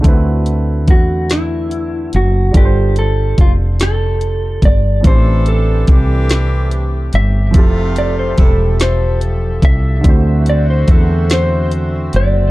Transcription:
<<
  \new Staff \with { instrumentName = "Clean electric guitar" } { \time 6/8 \key d \dorian \tempo 4. = 48 r4 fis'8 e'4 fis'8 | g'8 a'8 f'8 a'4 d''8 | c''8 a'4. r8 e''8~ | e''8 d''16 c''16 a'8 c''8 r8 e''8~ |
e''8 d''16 c''16 a'8 c''8 r8 d''8 | }
  \new Staff \with { instrumentName = "Grand piano" } { \time 6/8 \key d \dorian <d a c' e' f' fis' b'>2. | <g d' f' a' b' c''>2. | <a, e c' d' g' c''>2. | <f c' e' g' a'>2. |
<d a c' e' fis' c''>2. | }
  \new Staff \with { instrumentName = "Analog synth pad" } { \time 6/8 \key d \dorian << { r2. | r2. | <c' g'>2. | <f a'>2. |
<d c' fis' c''>2. | } \\ { r2. | r2. | a2. | e''2.~ |
e''2. | } >> }
  \new Staff \with { instrumentName = "Horn section" } { \time 6/8 \key d \dorian r2. | r2. | <e d' a'>4 <e d' g'>4. r8 | <c a f'>4 <c a e'>8 r4. |
r2. | }
  \new Staff \with { instrumentName = "Fretless electric bass" } { \clef bass \time 6/8 \key d \dorian d,4 e,4. fis,,8 | g,,4 f,,4. g,,8 | a,,4 c,4. g,,8 | f,,4 e,,4. c,8 |
d,4 e,4. fis,,8 | }
  \new DrumStaff \with { instrumentName = "Drums" } \drummode { \time 6/8 <hh bd>8 hh8 <hh bd>8 <hh sn>8 hh8 hh8 | <hh bd>8 hh8 <hh bd>8 <hh sn>8 hh8 <hh bd>8 | <hh bd>8 hh8 <hh bd>8 <hh sn>8 hh8 hh8 | <hh bd>8 hh8 <hh bd>8 <hh sn>8 hh8 <hh bd>8 |
<hh bd>8 hh8 <hh bd>8 <hh sn>8 hh8 hh8 | }
>>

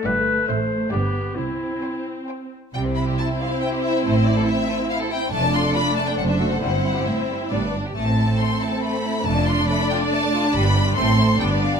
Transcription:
<<
  \new Staff \with { instrumentName = "Violin section" } { \time 3/4 \key c \major \tempo 4 = 138 g''4 c'''4 b''4 | r4 c'''4 c'''4 | g''8 b''8 a''8 f''8 g''8 e''8 | c''8 d''8 e''4 f''8 g''8 |
a''8 c'''8 b''8 a''16 g''16 fis''16 e''8 fis''16 | fis''4 e''4 r4 | a''4 c'''8 a''8 b''4 | a''8 c'''8 b''8 g''8 a''4 |
b''4 c'''4 g''8 f''8 | }
  \new Staff \with { instrumentName = "Clarinet" } { \time 3/4 \key c \major b'4 c''4 g'4 | e'2 r4 | r2. | r2. |
r2. | r2. | r2. | r2. |
r2. | }
  \new Staff \with { instrumentName = "Violin section" } { \time 3/4 \key c \major << { <d'' f''>4 <c'' e''>4 <d'' g''>4 | r4 <c'' g''>4 <c'' g''>4 | c''2.~ | c''2. |
d''2 c''4~ | c''2 d''8 r8 | a'2. | d''2.~ |
d''4 a'4 d''4 | } \\ { r2. | r2. | g16 c'16 e'16 g'16 e'16 c'16 g16 c'16 e'16 g'16 e'16 c'16 | a16 c'16 e'16 a'16 e'16 c'16 a16 c'16 e'16 a'16 e'16 c'16 |
a16 d'16 f'16 a'16 f'16 d'16 a16 d'16 c'16 d'16 fis'16 a'16 | g16 c'16 e'16 g'16 e'16 c'16 g16 c'16 g16 b16 d'16 g'16 | a16 c'16 e'16 c'16 a16 c'16 e'16 c'16 a16 c'16 e'16 c'16 | a16 d'16 f'16 d'16 a16 d'16 f'16 d'16 a16 d'16 f'16 d'16 |
g16 b16 d'16 f'16 a16 c'16 e'16 c'16 g16 b16 d'16 g'16 | } >> }
  \new Staff \with { instrumentName = "Viola section" } { \time 3/4 \key c \major << { a2 b4 | c'2~ c'8 r8 | e'2.~ | e'2. |
d'2. | e'2 d'8 r8 | c'2. | d'2.~ |
d'4 c'4 d'4 | } \\ { r2. | r2. | c'2.~ | c'2. |
a2. | c'2 b8 r8 | a2.~ | a2. |
g4 c'4 b4 | } >> }
  \new Staff \with { instrumentName = "Cello section" } { \clef bass \time 3/4 \key c \major g,4 a,4 g,4 | c4 r2 | c4 r2 | a,4 r2 |
f,4 r4 fis,4 | g,4 a,8 g,8 a,8 g,8 | a,4 r2 | f,4 r2 |
g,4 a,4 g,4 | }
  \new Staff \with { instrumentName = "Double bass section" } { \clef bass \time 3/4 \key c \major g,,4 a,,4 g,,4 | c,4 r2 | c,4 r2 | a,,4 r2 |
f,,4 r4 fis,,4 | g,,4 r4 g,,4 | a,,4 r2 | f,,4 r2 |
g,,4 a,,4 g,,4 | }
>>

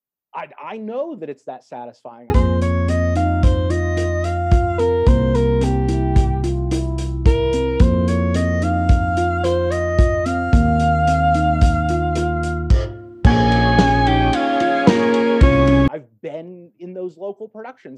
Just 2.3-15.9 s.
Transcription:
<<
  \new Staff \with { instrumentName = "Soprano saxophone" } { \time 5/4 \key f \minor \tempo 4 = 110 c''8 des''8 ees''8 f''8 c''8 ees''4 f''4 bes'8 | c''8 bes'8 g'4. r4. bes'4 | c''8 des''8 ees''8 f''4. c''8 ees''4 f''8~ | f''1 r4 |
aes''4. g''8 f''4 bes'4 des''4 | }
  \new Staff \with { instrumentName = "Tonewheel organ" } { \time 5/4 \key f \minor r1 r4 | r1 r4 | r1 r4 | r1 r4 |
<des' aes' des''>1~ <des' aes' des''>4 | }
  \new Staff \with { instrumentName = "Clean electric guitar" } { \time 5/4 \key f \minor r1 r4 | r1 r4 | r1 r4 | r1 r4 |
aes'4. g'8 f'4 bes4 des'4 | }
  \new Staff \with { instrumentName = "Handpan" } { \time 5/4 \key f \minor bes4 c'8 ees'4 f'8 f'4 f'8 c'8 | bes4 c'8 e'4 f'8 e'4 e'8 c'8 | bes4 c'8 ees'4 f'8 f'4 f'8 c'8 | bes4 c'8 ees'4 f'8 f'4 r4 |
bes4 des'8 ees'4 f'8 f'4 f'8 des'8 | }
  \new Staff \with { instrumentName = "Fingered electric bass" } { \clef bass \time 5/4 \key f \minor f,1~ f,4 | c,1~ c,4 | f,1~ f,4 | ees,1 r4 |
bes,,2 r2 c,4 | }
  \new DrumStaff \with { instrumentName = "Drums" } \drummode { \time 5/4 <hh bd>8 hh8 hh8 hh8 <hh bd>8 hh8 hh8 hh8 <hh bd>8 hh8 | <hh bd>8 hh8 hh8 hh8 <hh bd>8 hh8 hh8 hh8 <hh bd>8 hh8 | <hh bd>8 hh8 hh8 hh8 <hh bd>8 hh8 hh8 hh8 <hh bd>8 hh8 | <hh bd>8 hh8 hh8 hh8 <hh bd>8 hh8 hh8 hh8 <cymc bd>4 |
<cymc bd>8 cymr8 <cymr sn>8 cymr8 cymr8 cymr8 <cymr sn>8 cymr8 <bd cymr sn>8 cymr8 | }
>>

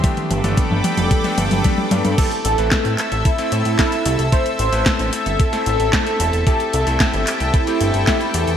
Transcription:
<<
  \new Staff \with { instrumentName = "Analog synth pad" } { \time 4/4 \key a \minor \tempo 4 = 112 << { <b'' d'''>1 | <a'' e'''>1~ | <a'' e'''>1 | g''1 | } \\ { <a' g''>1 | <a' e''>1~ | <a' e''>1~ | <a' e''>1 | } >> }
  \new Staff \with { instrumentName = "Analog synth lead" } { \time 4/4 \key a \minor r1 | a'8 a'8 r4 e'2 | c''8 c''8 r4 a'2 | a'8 a'8 r4 e'2 | }
  \new Staff \with { instrumentName = "Electric grand piano" } { \time 4/4 \key a \minor <a b d' g'>8. <a b d' a'>8. <a b d' g'>8. <a b d' g'>8. <a b d' g'>8 <a b d' g'>8 | <a c' e' a'>8. <a c' e' b'>8. <a c' e' a'>8. <a c' e' a'>8. <a c' e' a'>8 <a c' e' a'>8 | <a c' e' a'>8. <a c' e' b'>8. <a c' e' a'>8. <a c' e' a'>8. <a c' e' a'>8 <a c' e' a'>8 | <a c' e' g'>8. <a c' e' a'>8. <a c' e' g'>8. <a c' e' g'>8. <a c' e' g'>8 <a c' e' g'>8 | }
  \new Staff \with { instrumentName = "Analog synth bass" } { \clef bass \time 4/4 \key a \minor r8 g,,16 g,,16 r16 g,,16 r16 f,,16 r8 g,,16 g,,16 r8 g,16 g,16 | r8 a,,16 a,,16 r16 a,16 r16 a,,16 r8 a,16 a,16 r8 c,16 c,16 | r8 a,,16 a,,16 r16 a,,16 r16 g,,16 r8 a,,16 a,,16 r8 e,,16 e,,16 | r8 c,16 c,16 r16 g,,16 r16 c,16 r8 g,,16 g,,16 r8 e,16 e,16 | }
  \new DrumStaff \with { instrumentName = "Drums" } \drummode { \time 4/4 <hh bd toml>16 <hh toml>16 <hh toml>16 <hh toml>16 <hh bd toml>16 toml16 <hh toml>16 <hh toml>16 <hh bd toml>16 <hh toml>16 <hh toml>16 <hh toml>16 <hh bd toml>16 toml16 <hh toml>16 <hh toml>16 | <cymc hh bd>16 hh16 hh16 hh16 <hc hh bd sn>16 hh16 <hc hh>16 hh16 <hh bd>16 hh16 hh16 hh16 <hc hh bd sn>16 hh16 hh16 hh16 | <hh bd>16 hh16 hh16 hh16 <hc hh bd sn>16 hh16 hh16 hh16 <hh bd>16 <hh sn>16 hh16 hh16 <hc hh bd sn>16 hh16 hh16 hh16 | <hh bd>16 hh16 hh16 hh16 <hc hh bd sn>16 hh16 <hc hh>16 hh16 <hh bd>16 hh16 hh16 hh16 <hc hh bd sn>16 hh16 hh16 hh16 | }
>>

